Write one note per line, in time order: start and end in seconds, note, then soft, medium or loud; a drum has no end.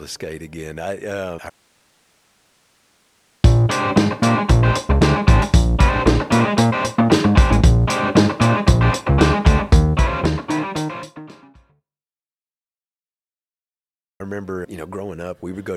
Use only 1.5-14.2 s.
3.44 3.66 A#1 loud
3.44 kick loud
3.44 closed hi-hat medium
3.69 3.88 G#3 medium
3.69 3.89 D4 medium
3.69 3.89 G4 medium
3.69 3.89 C5 loud
3.69 closed hi-hat medium
3.85 3.90 G#2 soft
3.96 4.09 G#2 medium
3.96 muted overdriven electric guitar stroke soft
3.96 snare medium
3.96 closed hi-hat medium
4.11 muted overdriven electric guitar stroke soft
4.22 4.35 A#2 loud
4.22 4.41 G#3 medium
4.22 4.38 D4 medium
4.22 4.38 G4 medium
4.22 4.37 C5 medium
4.22 closed hi-hat medium
4.38 muted overdriven electric guitar stroke soft
4.49 4.71 A#1 loud
4.49 muted overdriven electric guitar stroke soft
4.49 kick medium
4.49 closed hi-hat medium
4.63 4.74 G#3 medium
4.63 4.74 D4 medium
4.63 4.75 G4 medium
4.63 4.75 C5 medium
4.75 muted overdriven electric guitar stroke soft
4.75 closed hi-hat medium
4.89 4.99 C#2 medium
4.89 muted overdriven electric guitar stroke soft
5.01 5.13 D2 medium
5.01 5.20 G#3 medium
5.01 5.16 D4 medium
5.01 5.16 G4 medium
5.01 5.15 C5 medium
5.01 snare medium
5.01 closed hi-hat medium
5.16 muted overdriven electric guitar stroke soft
5.27 5.40 A1 medium
5.27 5.42 G#3 medium
5.27 5.42 D4 medium
5.27 5.41 G4 medium
5.27 5.41 C5 medium
5.27 kick medium
5.27 closed hi-hat medium
5.42 muted overdriven electric guitar stroke soft
5.42 closed hi-hat medium
5.54 5.76 A#1 medium
5.54 kick loud
5.54 closed hi-hat loud
5.79 6.00 G#3 medium
5.79 6.00 D4 medium
5.79 6.01 G4 loud
5.79 6.01 C5 medium
5.79 kick medium
5.79 closed hi-hat medium
5.95 6.00 A#1 soft
6.06 6.18 A#1 medium
6.06 muted overdriven electric guitar stroke soft
6.06 snare loud
6.06 closed hi-hat medium
6.20 muted overdriven electric guitar stroke soft
6.31 6.44 A#2 loud
6.31 6.52 G#3 medium
6.31 6.46 D4 medium
6.31 6.45 G4 medium
6.31 6.45 C5 medium
6.31 closed hi-hat medium
6.46 muted overdriven electric guitar stroke soft
6.57 6.70 A#2 loud
6.57 muted overdriven electric guitar stroke soft
6.57 closed hi-hat medium
6.73 6.83 G#3 medium
6.73 6.83 D4 medium
6.73 6.83 G4 medium
6.73 6.84 C5 medium
6.84 6.90 A#2 soft
6.84 muted overdriven electric guitar stroke soft
6.84 closed hi-hat medium
6.98 7.08 A#2 medium
6.98 muted overdriven electric guitar stroke soft
7.10 7.16 G#2 soft
7.10 muted overdriven electric guitar stroke soft
7.10 snare medium
7.10 closed hi-hat medium
7.24 7.34 G#2 medium
7.24 muted overdriven electric guitar stroke soft
7.36 7.54 G#3 medium
7.36 7.51 D4 medium
7.36 7.50 G4 medium
7.36 7.49 C5 medium
7.36 kick loud
7.36 closed hi-hat medium
7.51 7.60 A1 medium
7.51 muted overdriven electric guitar stroke soft
7.51 closed hi-hat soft
7.64 7.85 A#1 medium
7.64 kick loud
7.64 closed hi-hat medium
7.88 8.06 G#3 medium
7.88 8.07 D4 medium
7.88 8.07 G4 medium
7.88 8.07 C5 medium
7.88 closed hi-hat medium
8.03 8.08 G#2 soft
8.15 8.27 G#2 loud
8.15 muted overdriven electric guitar stroke soft
8.15 snare loud
8.15 closed hi-hat medium
8.30 muted overdriven electric guitar stroke soft
8.40 8.53 A#2 loud
8.40 8.59 G#3 medium
8.40 8.56 D4 medium
8.40 8.55 G4 medium
8.40 8.55 C5 medium
8.40 closed hi-hat medium
8.56 muted overdriven electric guitar stroke soft
8.67 8.89 A#1 loud
8.67 muted overdriven electric guitar stroke soft
8.67 kick medium
8.67 closed hi-hat loud
8.81 8.92 G#3 medium
8.81 8.92 D4 medium
8.81 8.92 G4 medium
8.81 8.93 C5 medium
8.93 muted overdriven electric guitar stroke soft
8.93 closed hi-hat medium
9.07 9.18 C#2 medium
9.07 muted overdriven electric guitar stroke soft
9.18 9.32 D2 medium
9.18 9.37 G#3 medium
9.18 9.33 D4 medium
9.18 9.33 G4 medium
9.18 9.32 C5 medium
9.18 snare loud
9.18 closed hi-hat medium
9.33 muted overdriven electric guitar stroke soft
9.45 9.58 D2 medium
9.45 9.60 G#3 medium
9.45 9.60 D4 medium
9.45 9.59 G4 medium
9.45 9.59 C5 medium
9.45 kick medium
9.45 closed hi-hat medium
9.60 muted overdriven electric guitar stroke soft
9.72 9.94 D#2 medium
9.72 kick loud
9.72 closed hi-hat loud
9.97 10.18 G3 medium
9.97 10.19 C#4 medium
9.97 10.19 F4 medium
9.97 10.19 C5 loud
9.97 kick medium
9.97 closed hi-hat medium
10.12 10.17 D#2 soft
10.23 10.36 D#2 medium
10.23 muted overdriven electric guitar stroke soft
10.23 snare loud
10.23 closed hi-hat medium
10.38 muted overdriven electric guitar stroke soft
10.49 10.62 D#3 loud
10.49 10.70 G3 medium
10.49 10.63 C#4 medium
10.49 10.62 F4 medium
10.49 10.62 C5 medium
10.49 closed hi-hat medium
10.63 muted overdriven electric guitar stroke soft
10.75 10.88 D#3 loud
10.75 muted overdriven electric guitar stroke soft
10.75 closed hi-hat loud
10.90 11.00 G3 medium
10.90 11.00 C#4 medium
10.90 11.01 F4 medium
10.90 11.01 C5 medium
11.01 11.08 D#3 soft
11.01 muted overdriven electric guitar stroke soft
11.01 closed hi-hat medium
11.16 11.27 D#3 medium
11.16 muted overdriven electric guitar stroke soft
11.28 11.35 C#3 soft
11.28 11.46 G3 medium
11.28 11.43 C#4 medium
11.28 11.42 F4 medium
11.28 11.41 C5 medium
11.28 snare medium
11.28 closed hi-hat medium
11.42 11.53 C#3 medium
11.42 muted overdriven electric guitar stroke soft
11.54 11.69 G3 medium
11.54 11.69 C#4 medium
11.54 11.69 F4 medium
11.54 11.68 C5 medium
11.54 kick medium
11.54 closed hi-hat medium
11.69 11.79 D2 medium
11.69 muted overdriven electric guitar stroke soft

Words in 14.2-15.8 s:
remember, you know, growing up, we would go